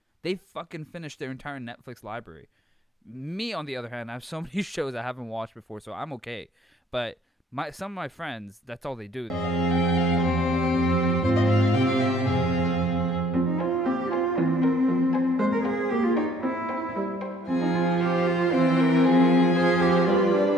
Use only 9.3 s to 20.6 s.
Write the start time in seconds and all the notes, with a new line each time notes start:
Already playing: F2 C4 G#4
9.32 D#5
9.44 F5
9.71 G5
9.97 F5
10.22 E2 C4 G4 C5
10.73 F2 C4
11.24 G#2 C4 F4 C5
11.36 D#5
11.47 F5
11.74 C3 C4 G4 G5
11.87 F5
12.00 E5
12.27 F2 C4 G#4 F5
13.34 F3 C4
13.47 D#4
13.59 F4 C5 G#5
13.85 C4 G4
14.11 F4 C5 G#5
14.37 E3 C4
14.62 A#4 G5
14.88 F3
15.13 C5 G#5
15.39 G#3 C5
15.53 A#4
15.64 G#4 C5 F5
15.90 A#3 G4
16.04 F4
16.16 D#4 C#5 G5
16.42 C4 E4
16.68 C5 G5
16.96 G3
17.21 C5 G5
17.48 F3 C4 G#4 G#5
17.62 D#4
17.74 F4
18.00 G4 C5 F5
18.26 F4
18.52 E3 C4 C5 G5
18.80 A#4
19.04 F3 G#4 G#5
19.55 F3 G#4 C5
19.81 G4
20.06 G3 F4 B4 D5
20.33 D4